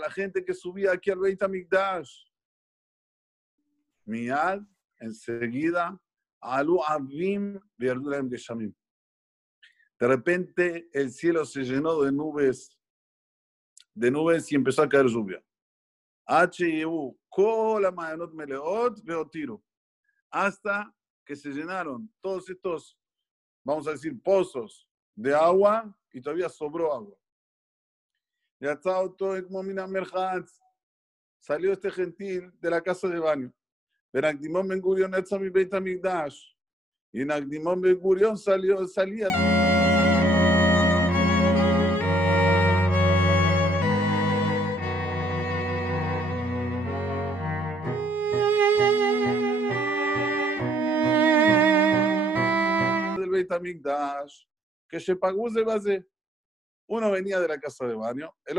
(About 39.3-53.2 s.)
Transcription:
<<
  \new Staff \with { instrumentName = "Cello" } { \time 3/4 \key cis \dorian \tempo 4 = 67 eis''4 dis''4 cis''8 gis'8 | ais'4 cis''4 b'4 | fis'2~ fis'8 r8 | dis''8 dis''8 dis''8 dis''8 d''8 d''8 |
cis''8 cis''8 cis''8 cis''8 cis''8 cis''8 | }
  \new Staff \with { instrumentName = "Cello" } { \time 3/4 \key cis \dorian cis'2 cis'4 | cis'4 cis'4 b4 | b2 ais4 | gis'2 g'4 |
dis'2 e'4 | }
  \new Staff \with { instrumentName = "Cello" } { \clef bass \time 3/4 \key cis \dorian gis2 gis4 | e4 e4 dis4 | dis4 dis8 b,8 cis8 dis8 | r4 b4 d'4 |
b4 g4 g4 | }
  \new Staff \with { instrumentName = "Cello" } { \clef bass \time 3/4 \key cis \dorian eis,2. | fis,2 gis,4 | fis,2. | b,8 b,8 b,8 b,8 b,8 b,8 |
b,8 b,8 b,8 b,8 b,8 b,8 | }
>>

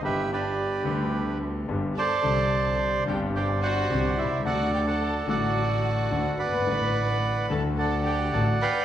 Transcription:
<<
  \new Staff \with { instrumentName = "Bandoneon" } { \time 4/4 \key d \mixolydian \tempo 4 = 108 << { e''8 d''4 r2 a''8~ | a''4 r8 g''8 g''8 fis''4 e''8 | fis''8 g''16 a''8. fis''2 b''8~ | b''4. a''8 a''8 g''8 a''8 b''8 | } \\ { <g' b'>8 <g' b'>2 r4 <c'' d''>8~ | <c'' d''>4. r8 <c'' d''>8 <c'' d''>4. | <a' d''>8. <d'' fis''>8. <a' d''>2 <d'' fis''>8~ | <d'' fis''>4. r8 <d'' fis''>4. <f'' g''>8 | } >> }
  \new Staff \with { instrumentName = "Violin section" } { \time 4/4 \key d \mixolydian e'8 d'4 r2 a'8~ | a'4 r8 g'8 g'8 fis'4 e'8 | fis'8 g'16 a'8. fis'2 b'8~ | b'4. a'8 a'8 g'8 a'8 b'8 | }
  \new Staff \with { instrumentName = "Grand piano" } { \clef bass \time 4/4 \key d \mixolydian <g,, g, d g b g'>4. <d, d g b g'>4. <g,, g, d g b g'>8 r8 | <c, c d g c' g'>4. <g,, g, d g c' g'>4. <c, c d g c' g'>8 r32 b,,32 c,32 cis,32 | <d, d fis a fis'>4. <a,, a, d fis a fis'>4. <d, d fis a fis'>8 r32 fis,,32 g,,32 aes,,32 | <a,, a, d fis a fis'>4. <d, d fis a fis'>4. <a,, a, d fis a fis'>8 r8 | }
  \new Staff \with { instrumentName = "Double bass" } { \clef bass \time 4/4 \key d \mixolydian g,,4. d,4. g,,8 r8 | c,4. g,,4. c,8 c,8 | d,4. a,,4. d,8 g,,8 | a,,4. d,4. a,,8 r8 | }
>>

